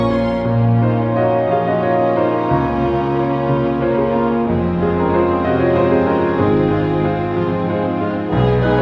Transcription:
Already playing: A#1 A#2 F3 A#3 C#4 F4 A#4 C#5 C#6
0.10 A#3 F4 C#5 C6
0.30 C#4
0.44 A#1 A#2 A#3 C#4 F4 A#4
0.49 F4
0.64 C#4
0.81 A#3 D#4 F4 C5
0.98 C#4 C#5
1.02 F4
1.14 A#3 F4 F#4 C#5 D#5
1.30 C#4
1.48 F3 F4 F5
1.52 G#4
1.66 C#4 F#4 D#5
1.82 A#3 F4 C#5
2.01 C#4
2.16 A#3 D#4 F4 C5
2.33 C#4
2.47 C#2 C#3 A#3 C#4 A#4
2.67 C#4
2.83 A#3 F4
2.99 C#4
3.15 A#3 F4
3.19 C#5
3.32 C#4
3.47 C#3 F4
3.63 C#4
3.79 A#3 F4 C5 C#5
3.91 A#4
3.96 C#4 G#4
4.08 F4 A#4
4.15 A#3
4.27 C#4
4.44 F1 F2 G#3 C4 F4 G#4
4.49 F2 G#3
4.61 C4
4.78 G#3 F4
4.82 C4 G#4
4.95 C4
5.00 C#4 A#4
5.10 G#3
5.14 F4 C5
5.24 C4
5.43 C3 F4 F#4 D#5
5.59 C4 F4 C#5
5.75 G#3 F4 C5
5.91 C4 G#4
6.06 G#3 C#4 F4 A#4
6.22 C4
6.38 G#1 G#2 G#3 C4 G#4
6.56 C4
6.71 G#3 F4
6.86 C4
7.03 G#3 F4 C5
7.18 C4
7.34 F3 F4
7.50 C4
7.66 G#3 F4 C5
7.82 C4
7.98 G#3 F4
8.13 C4
8.29 B1 B2 B3 G#4
8.60 G#3 B3 G#4 B4
8.65 D#4
8.78 C#5

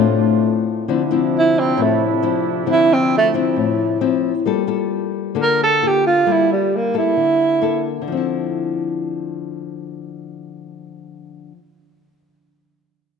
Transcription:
Already playing: A2 C3 A3 C4 D4 F4
0.00 F4
0.87 C3 D3 F3 C4 D4 E4
1.11 F3 C4 E4
1.39 E4
1.59 C4
1.77 A2 F3 C4 E4
1.82 A3
2.23 F3 C4 E4
2.66 D3 F3 C4 E4
2.72 E4
2.93 C4
3.18 A3
3.34 F3 C4 E4
3.56 A2
4.01 F3 C4 E4
4.46 G3 A#3 F4 A4
4.67 A#3 F4 A4
5.35 D3 A#3 F4 A4
5.42 A#4
5.63 A4
5.82 A#3 F4 A4
5.87 G4
6.07 F4
6.26 G3 A#3 F4 A4
6.32 E4
6.53 G3
6.76 A#3
6.94 A#3 A4
6.98 E4
7.17 D3
7.62 A#3 A4
8.02 D3
8.08 F3
8.12 C4
8.17 E4

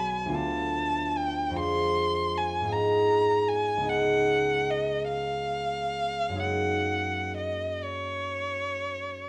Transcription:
Already playing: B1 B3 F#4 G#4 B4 D5
0.00 G#5
0.26 D2 B3 F4
0.32 A4 D5 A5
1.18 G5
1.50 F2 C4 F4
1.56 G#4 D5 C6
2.38 G#5
2.61 G#2 B3 F4
2.67 G#4 D#5
2.73 A#5
3.48 G#5
3.77 C#2 B3 D#4
3.83 G#4 D#5
3.89 F#5
4.71 D#5
5.08 F5
6.29 F#2 A#3
6.34 D#4 G#4 C#5
6.40 F#5
7.37 D#5
7.84 C#5

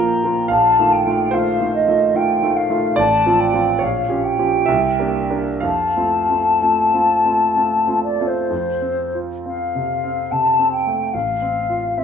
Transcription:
Already playing: F3 A#3 F4 F5 G5 A#5
0.24 F3 A#3 F4
0.48 A#1 F5 A5
0.79 D#3 A3 F4
0.93 G5
1.06 D#3 A3 F4
1.31 D#3 A3 F4 C5 F5
1.60 D#3 A3 F4
1.74 D#5
1.88 D#3 A3 F4
2.14 D#3 A3 F4 G5
2.42 D#3 A3 F4
2.57 F5
2.70 D#3 A3 F4
2.96 A1 D5 A5
3.26 F3 C4 F4
3.40 G5
3.54 F3 C4 F4
3.79 A#1 C#5
3.84 F5
4.09 F3 C#4 G4
4.25 G5
4.39 F3 C#4 G4
4.66 C2 E5
4.99 A#3 D4 G4
5.30 A#3 D4 G4
5.60 F2 F5
5.65 A5
5.96 A3 C4 F4
6.29 A3 C4 F4
6.62 A3 C4 F4
6.93 A3 C4 F4
7.25 A3 C4 F4
7.56 A3 C4 F4
7.87 A3 C4 F4
8.04 D5
8.20 A3 C4 F4
8.27 C5
8.50 F2
8.81 C4
9.15 F4
9.46 C4 F5
9.75 C3
10.04 C4
10.32 C3 A5
10.59 C4
10.72 G5
10.87 A3
11.14 A1 F5
11.42 C4
11.70 F4
11.98 C4 E5

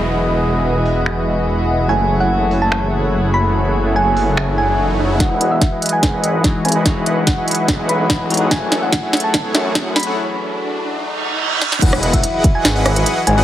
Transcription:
Already playing: E1 E3 F#3 G#3 E4 F#4 G#4 B4 D#5 F#5, downlifter
0.86 open hi-hat
1.06 finger snap
1.87 F#1 F#3 A3 E4 G#4 A4 C#5 F#5 G#5, riser
2.20 F#5
2.51 open hi-hat
2.62 A5
2.72 finger snap
3.34 B5
3.96 G#5
4.17 open hi-hat
4.37 finger snap
4.58 G#5
5.18 E1 E3 F#3 G#3 E4 F#4 G#4 B4 D#5 F#5, kick, snare, closed hi-hat, riser
5.41 E4 G#4 B4 D#5 F#5, closed hi-hat
5.51 E5
5.61 kick, snare, closed hi-hat
5.72 E4 G#4 B4 D#5 F#5
5.82 closed hi-hat
5.86 closed hi-hat
5.89 G#5, closed hi-hat
6.03 G#1, kick, snare, closed hi-hat
6.13 E4 G#4 B4 D#5 F#5
6.24 closed hi-hat
6.43 E3 G#3 D#4 E4 F#4 G#4 B4 D#5 F#5, kick, snare, closed hi-hat
6.65 G#1 G#5, closed hi-hat
6.68 closed hi-hat
6.72 E4 G#4 B4 D#5 F#5, closed hi-hat
6.84 E1 E3 G#3 E4 G#4 B4 D#5 F#5, kick, snare, closed hi-hat
6.88 F#4
7.06 E4 G#4 B4 D#5 F#5, closed hi-hat
7.27 F#5, kick, snare, closed hi-hat
7.38 E4 G#4 B4 D#5 F#5
7.48 closed hi-hat
7.51 closed hi-hat
7.55 closed hi-hat
7.68 B1, kick, snare, closed hi-hat
7.79 E4 G#4 B4 D#5 F#5
7.89 B5, closed hi-hat
8.10 E4 G#4 B4 D#5 F#5, kick, snare, closed hi-hat
8.29 B1 E3 G#3 D#4 F#4, closed hi-hat
8.34 closed hi-hat
8.37 E4 G#4 B4 D#5 F#5, closed hi-hat
8.49 F#1 E3 F#3 A3 E4 G#4 A4 C#5 F#5 G#5, kick, snare, closed hi-hat
8.53 G#5
8.72 E4 G#4 A4 C#5 F#5, snare, closed hi-hat
8.83 F#5
8.92 kick, snare, closed hi-hat
9.03 E4 G#4 A4 C#5 F#5
9.13 snare, closed hi-hat
9.17 closed hi-hat
9.20 A5, closed hi-hat
9.34 kick, snare, closed hi-hat
9.45 E4 G#4 A4 C#5 F#5
9.55 F#2, snare, closed hi-hat
9.74 F#3 A3 E4 G#4 A4 C#5 F#5, kick, snare, closed hi-hat
9.96 B5, snare, closed hi-hat
9.99 closed hi-hat
10.03 E4 G#4 A4 C#5 F#5, closed hi-hat
10.99 reverse cymbal
11.62 snare
11.72 snare
11.82 E1 E3 F#3 E4 F#4 G#4 B4 D#5 F#5, kick, closed hi-hat, crash, impact
11.93 cross-stick
12.03 E4 G#4 B4 D#5 F#5, closed hi-hat
12.13 E5, kick, closed hi-hat
12.23 closed hi-hat
12.34 E4 G#4 B4 D#5 F#5
12.44 kick, closed hi-hat
12.55 G#5
12.65 G#1, snare, closed hi-hat
12.76 E4 G#4 B4 D#5 F#5
12.86 cross-stick, closed hi-hat
12.96 closed hi-hat
13.06 E4 G#4 B4 D#5 F#5, closed hi-hat
13.27 G#1 G#5, closed hi-hat
13.38 E4 G#4 B4 D#5 F#5

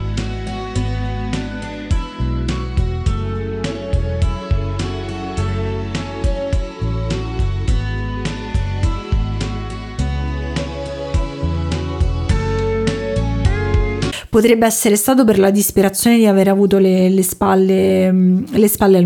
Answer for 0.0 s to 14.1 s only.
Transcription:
Already playing: G#1 G#3 B3 E4 F#4
0.17 F#4, snare, closed hi-hat
0.47 F#4
0.75 G#1 B3, closed hi-hat
1.33 D4, snare, closed hi-hat
1.62 D4
1.91 E4, kick, closed hi-hat
2.20 B1
2.48 F#4, snare, closed hi-hat
2.77 E1 F#4, kick
3.06 F#1 F#3 A3 C#4 E4 G#4 A4, kick, closed hi-hat
3.64 C#4, snare, closed hi-hat
3.93 E1 C#4, kick
4.22 E4, kick, closed hi-hat
4.51 F#1, kick
4.79 F#4, snare, closed hi-hat
5.09 F#4
5.37 F#1 A3 F#4, closed hi-hat
5.95 C#4, snare, closed hi-hat
6.24 C#4, kick
6.53 E4, kick, closed hi-hat
6.81 A1
7.10 F#4, snare, closed hi-hat
7.39 F#1 F#4, kick
7.68 G#1 G#3 B3 F#4, kick, closed hi-hat
8.25 D4, snare, closed hi-hat
8.54 F#1 D4, kick
8.83 E4, kick, closed hi-hat
9.12 G#1, kick
9.41 F#4, snare, closed hi-hat
9.70 F#4
9.98 C#2 C#3 B3 C#4 E4 G#4 B4, closed hi-hat
10.56 C#4, snare, closed hi-hat
10.86 C#4
11.14 E4, kick, closed hi-hat
11.43 E2
11.72 F#4, snare, closed hi-hat
12.00 E1 F#4, kick
12.29 F#1 F#3 A3 C#4 A4, kick, crash, ride
12.59 ride
12.87 C#4, snare, ride, tambourine
13.16 A1 C#4, ride
13.45 F#1 F4 G#4, kick, ride
13.74 kick, ride
14.02 G#1 C#4 F#4, snare, ride, tambourine

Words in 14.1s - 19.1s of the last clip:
Potrebbe essere stato per la disperazione di aver avuto le, le spalle, le spalle al